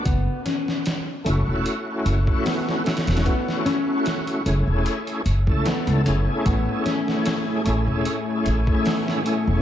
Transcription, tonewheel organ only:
X:1
M:4/4
L:1/16
Q:"Swing 16ths" 1/4=75
K:F#m
V:1 name="Tonewheel organ"
z6 [A,CEF]8 [A,CEF]2- | [A,CEF]6 [A,CEG]4 z [A,CEA]3 [A,CEG]2- | [A,CEG]6 [A,CEG]8 [A,CEG]2 |]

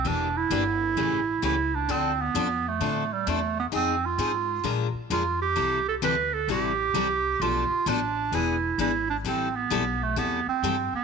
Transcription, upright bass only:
X:1
M:4/4
L:1/8
Q:"Swing" 1/4=130
K:Am
V:1 name="Upright bass" clef=bass
E,,,2 G,,,2 A,,,2 ^C,,2 | D,,2 F,,2 A,,2 E,,2 | F,,2 _A,,2 _B,, z F,,2 | C,,2 D,,2 A,,,2 C,,2 |
B,,, z A,,,2 E,,,2 ^G,,,2 | A,,,2 B,,,2 E,, z G,, z |]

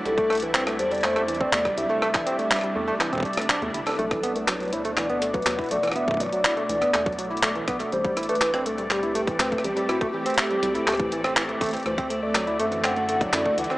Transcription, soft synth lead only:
X:1
M:4/4
L:1/16
Q:1/4=122
K:Ador
V:1 name="Soft synth lead"
A3 B3 c d c3 d3 e2- | e12 z4 | A3 B3 c2 d3 B3 d3/2 f/2 | e2 d12 z2 |
c3 B3 A2 G3 B3 G2 | F2 G12 z2 | c3 d3 e2 f3 d3 f2 |]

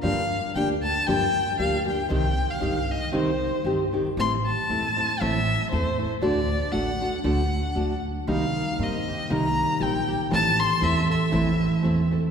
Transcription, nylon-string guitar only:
X:1
M:2/4
L:1/8
Q:"Swing" 1/4=117
K:Gm
V:1 name="Nylon-string guitar"
[G,,D,F,B,DG] z [F,B,DG] z | [G,,D,F,B,DG] z [F,B,DG] [F,B,DG] | [C,E,CEG] z [E,CEG] z | [C,E,CEG] z [E,CEG] [E,CEG] |
[A,,=E,A,C=EA] z [A,CEA] [A,CEA] | [A,,=E,A,C=EA] z [A,CEA] [A,CEA] | [D,A,D^FA] z [A,DFA] [A,DFA] | [D,A,D^FA] z [A,DFA] z |
[C,G,B,EB] z [G,B,EB] z | [C,G,B,EB] z [G,B,EB] z | [A,,=E,A,C=EA] z [A,CEA] z | [A,,=E,A,C=EA] z [A,CEA] [A,CEA] |]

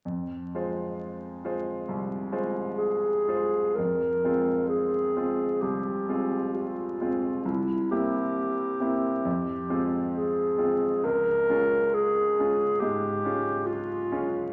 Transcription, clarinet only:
X:1
M:4/4
L:1/8
Q:1/4=66
K:Fm
V:1 name="Clarinet"
z6 A2 | B2 A2 G2 F2 | =E G4 z A2 | B2 A2 G2 F2 |]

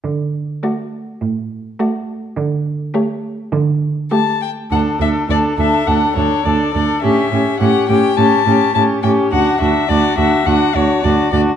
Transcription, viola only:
X:1
M:4/4
L:1/8
Q:1/4=104
K:D
V:1 name="Viola"
z2 A,2 z2 A,2 | z2 A,2 z2 A,2 | D D D D D D D D | C C C C C C C C |
D D D D D D D D |]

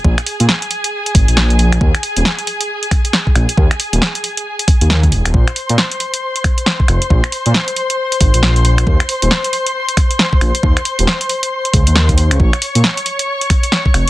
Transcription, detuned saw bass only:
X:1
M:4/4
L:1/16
Q:"Swing 16ths" 1/4=136
K:Bbm
V:1 name="Detuned saw bass" clef=bass
B,,, z2 B,, z6 A,,, B,,,4- B,,, | E,, z2 E,,, z8 z2 B,,, z | E,, z2 E,,, z6 z E,,3 E,,, E,,, | B,,, z2 B,, z8 z2 F,,, z |
B,,, z2 B,, z6 A,,, B,,,4- B,,, | E,, z2 E,,, z8 z2 B,,, z | E,, z2 E,,, z6 D,, E,,4 D,, | B,,, z2 B,, z8 z2 F,,, z |]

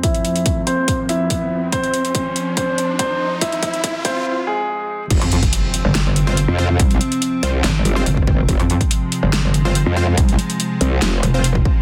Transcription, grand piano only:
X:1
M:4/4
L:1/8
Q:1/4=142
K:Fm
V:1 name="Grand piano"
[=E=e]3 [Cc] z [Ee]3 | [Cc]4 [Cc] z [Cc] z | [=E=e]3 [Cc] z [A,A]3 | z8 |
z8 | z8 | z8 |]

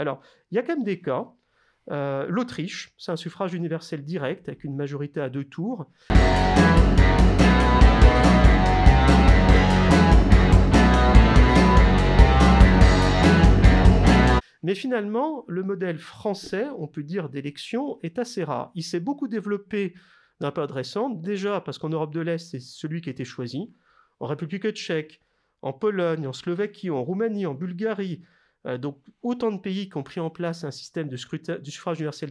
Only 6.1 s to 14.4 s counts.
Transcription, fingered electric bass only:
X:1
M:4/4
L:1/8
Q:1/4=144
K:F#m
V:1 name="Fingered electric bass" clef=bass
F,,,2 E,, F,,, F,,, F,,, B,,,2 | A,,, B,,,2 F,,,2 ^B,,,2 F,,, | F,,,2 E,, F,,, F,,, F,,, B,,,2 | A,,, B,,,2 F,,,2 ^B,,,2 F,,, |
F,,,2 E,, F,,, F,,, F,,, B,,,2 |]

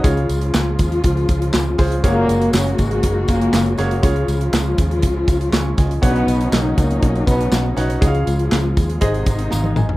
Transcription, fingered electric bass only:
X:1
M:4/4
L:1/8
Q:1/4=120
K:Db
V:1 name="Fingered electric bass" clef=bass
D,, D,, D,, E,, D,, D,, D,, D,, | G,,, G,,, G,,, A,,, G,,, G,,, G,,, G,,, | D,, D,, D,, E,, D,, D,, D,, D,, | _C,, C,, C,, D,, C,, C,, C,, C,, |
D,, D,, D,, E,, A,,, A,,, A,,, A,,, |]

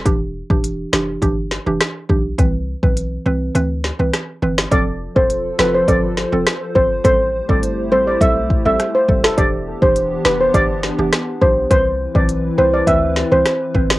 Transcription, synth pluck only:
X:1
M:4/4
L:1/16
Q:1/4=103
K:C
V:1 name="Synth pluck"
[E,DG] z2 [E,DG]3 [E,DG]2 [E,DG] z2 [E,DG] z2 [E,DG] z | [E,CB] z2 [E,CB]3 [E,CB]2 [E,CB] z2 [E,CB] z2 [E,CB] z | [F,CA] z2 [F,CA]3 [F,CA]2 [F,CA] z2 [F,CA] z2 [F,CA] z | [G,CA] z2 [G,CA]3 [G,CA]2 [G,CA] z2 [G,CA] z2 [G,CA] z |
[E,DG] z2 [E,DG]3 [E,DG]2 [E,DG] z2 [E,DG] z2 [E,DG] z | [E,CB] z2 [E,CB]3 [E,CB]2 [E,CB] z2 [E,CB] z2 [E,CB] z |]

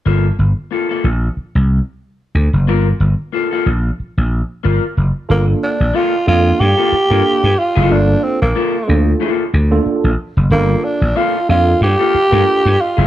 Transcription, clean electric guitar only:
X:1
M:4/4
L:1/16
Q:"Swing 16ths" 1/4=92
K:Gm
V:1 name="Clean electric guitar"
[B,FA] z3 [B,FA] [B,FA] z8 z2 | [B,FB] z3 [B,FA] [B,FA] z6 [B,FB] z3 | z4 [B,FA] z4 [B,FA] z [B,FB] z3 [B,FA] | z4 [B,FA] z3 [B,FA] z6 z |
z4 [B,FA] z4 [B,FA] z [B,FB] z3 [B,FA] |]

